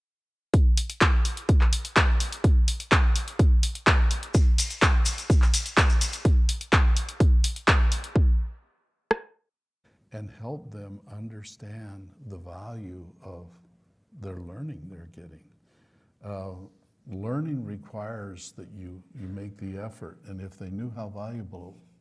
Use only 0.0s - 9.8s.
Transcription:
0.54 kick, closed hi-hat
0.77 open hi-hat
0.90 closed hi-hat
1.01 kick, clap, closed hi-hat
1.25 open hi-hat
1.37 closed hi-hat
1.49 kick, closed hi-hat
1.61 clap
1.73 open hi-hat
1.85 closed hi-hat
1.97 kick, clap, closed hi-hat
2.20 open hi-hat
2.32 closed hi-hat
2.44 kick, closed hi-hat
2.68 open hi-hat
2.80 closed hi-hat
2.92 kick, clap, closed hi-hat
3.16 open hi-hat
3.28 closed hi-hat
3.39 kick, closed hi-hat
3.63 open hi-hat
3.75 closed hi-hat
3.87 kick, clap, closed hi-hat
4.11 open hi-hat
4.23 closed hi-hat
4.34 kick, closed hi-hat, maracas
4.58 open hi-hat, maracas
4.70 closed hi-hat, maracas
4.82 kick, clap, closed hi-hat, maracas
5.05 open hi-hat, maracas
5.18 closed hi-hat, maracas
5.30 kick, closed hi-hat, maracas
5.42 clap, maracas
5.54 open hi-hat, maracas
5.66 closed hi-hat, maracas
5.77 kick, clap, closed hi-hat, maracas
5.89 maracas
6.01 open hi-hat, maracas
6.13 closed hi-hat, maracas
6.25 kick, closed hi-hat
6.49 open hi-hat
6.61 closed hi-hat
6.73 kick, clap, closed hi-hat
6.97 open hi-hat
7.09 closed hi-hat
7.20 kick, closed hi-hat
7.44 open hi-hat
7.56 closed hi-hat
7.68 kick, clap, closed hi-hat
7.92 open hi-hat
8.04 closed hi-hat
8.16 kick
9.11 cross-stick

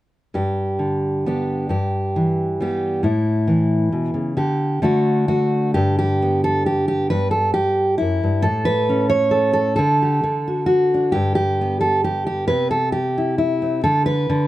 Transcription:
0.34 G2 G4
0.79 D3
1.26 B3 D4 G4
1.69 G2 G4
2.16 E3
2.61 G3 B3 G4
3.03 A2 E4
3.48 E3
3.92 B2
4.14 C#3
4.37 D3 G4
4.82 D3 A3 D4 F#4
5.28 A3 F#4
5.74 G2 G4
5.99 G4
6.22 B3
6.44 A4
6.66 G4
6.88 G4
7.10 G2 B4
7.31 A4
7.54 G4
7.98 F#2 E4
8.23 G2
8.42 A2 A4
8.65 B4
8.89 C#4
9.10 C#5
9.31 A4
9.53 A4
9.76 D3 A4
10.02 G4
10.23 D3
10.48 F#4
10.66 F#4
10.94 D4
11.12 G2 G4
11.35 G4
11.61 B3
11.81 A4
12.04 G4
12.27 G4
12.48 C3 B4
12.71 A4
12.92 G4
13.18 E4
13.38 E4
13.62 C4
13.84 D3 A4
14.06 B4
14.30 D3

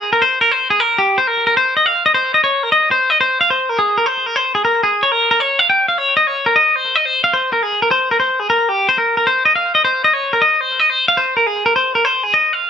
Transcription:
Already playing: G#4
0.13 A#4
0.22 C5
0.41 A#4
0.51 C5
0.70 G#4
0.80 A#4
0.98 G4
1.18 C5
1.27 A#4
1.47 A#4
1.57 C5
1.77 D#5
1.86 F5
2.06 D#5
2.14 C5
2.34 D#5
2.44 C#5
2.63 A#4
2.72 D#5
2.91 C5
3.10 D#5
3.21 C5
3.41 F5
3.50 C5
3.69 A#4
3.79 G#4
3.98 A#4
4.06 C5
4.26 A#4
4.36 C5
4.55 G#4
4.65 A#4
4.83 G#4
5.03 C#5
5.12 A#4
5.31 A#4
5.40 C#5
5.59 F5
5.70 G5
5.88 F5
5.98 C#5
6.17 D#5
6.27 C#5
6.46 A#4
6.56 D#5
6.76 C5
6.96 D#5
7.05 C5
7.24 F5
7.33 C5
7.53 A#4
7.63 G#4
7.82 A#4
7.91 C5
8.11 A#4
8.20 C5
8.40 G#4
8.50 A#4
8.69 G4
8.89 C5
8.98 A#4
9.17 A#4
9.27 C5
9.45 D#5
9.56 F5
9.75 D#5
9.85 C5
10.04 D#5
10.13 C#5
10.33 A#4
10.42 D#5
10.61 C5
10.80 D#5
10.90 C5
11.08 F5
11.17 C5
11.37 A#4
11.47 G#4
11.66 A#4
11.76 C5
11.95 A#4
12.05 C5
12.23 G#4
12.34 D#5
12.53 F5

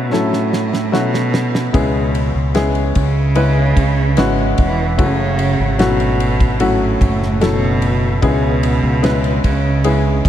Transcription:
Already playing: B2 F#3 A3 C#4 E4 F#4
0.12 A2 F#3 A3 C#4 E4 A4, snare
0.33 snare
0.53 snare
0.73 snare
0.92 B2 F#3 A3 C#4 E4 F#4, snare
1.14 snare
1.34 snare
1.55 snare
1.73 C#2 B2 C#3 G#3 B3 C#4 E4 G#4, kick, ride
2.15 ride
2.35 C#2
2.54 G#3 B3 C#4 E4 G#4, snare, ride
2.75 ride
2.95 C#2 C#3, kick, ride
3.35 G#3 B3 C#4 E4 B4, ride
3.77 C#2, kick, ride
4.17 G#1 G#3 B3 C#4 E4 F#4, snare, ride
4.58 E1 E3, kick, ride
4.98 F#1 C#3 F#3 A3 C#4 E4 F#4, kick, ride
5.39 ride
5.60 G#1
5.78 B2 F#3 A3 C#4 E4 F#4, snare, ride
6.00 ride
6.20 ride
6.40 kick, ride
6.60 A2 F#3 A3 C#4 E4 F#4, ride
7.01 F#1, kick, ride
7.23 snare
7.41 B2 F#3 A3 C#4 E4 A4, snare, ride
7.82 ride
8.22 C#2 B2 C#3 G#3 B3 C#4 E4 G#4, kick, ride
8.63 ride
8.83 C#2
9.02 G#3 B3 C#4 E4 B4, snare, ride
9.24 ride
9.44 C#2 C#3, kick, ride
9.84 G#3 B3 C#4 E4 G#4, ride
10.25 C#2, kick, ride

